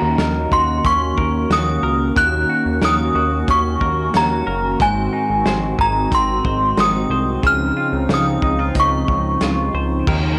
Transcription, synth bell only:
Already playing: A#5
0.53 C6
0.86 C#6
1.53 D#6
2.17 F#6
2.85 D#6
3.51 C#6
4.17 A#5
4.82 G#5
5.81 A#5
6.15 C6
6.80 D#6
7.47 F6
8.14 D#6
8.80 C#6

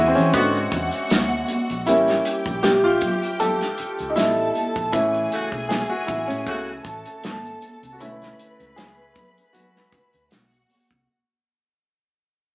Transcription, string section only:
Already playing: G#4 G#5
0.35 F#4 F#5
1.87 G4 G5
4.17 A4 A5
4.93 G#4 G#5
6.85 A4 A5
8.00 B4 B5
10.31 F#4 F#5

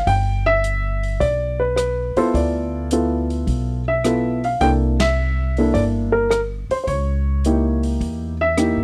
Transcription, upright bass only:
0.07 G1
1.21 B1
2.16 muted upright bass stroke
2.34 D2
3.47 B1
4.60 C2
5.74 G1
6.70 muted upright bass stroke
6.87 C#2
8.01 E2
8.77 G2

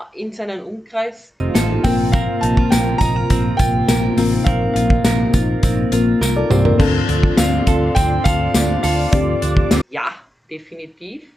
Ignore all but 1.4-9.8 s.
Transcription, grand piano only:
1.84 G5
2.12 F5
2.41 A5
2.70 G5
2.98 A#5
3.57 G5
4.44 F5
4.74 F5
7.37 F5
7.95 G5
8.24 F5
8.83 F5
9.12 D5

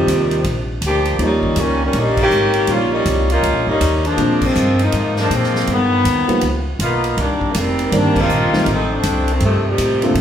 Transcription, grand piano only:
Already playing: D#3 F3 C4 D#4 G4
1.19 F3 G3 A#3 C#4 D#4
2.68 F3 G3 A#3 C#4 D#4
4.16 F3 G#3 A#3 C4 D4
6.28 F3 G3 A#3 B3 D#4
7.92 D#3 G3 A#3 C4 D5
8.53 D#3 G3 A3 C4 D#4
10.02 D3 G#3 A#3 C4 F4

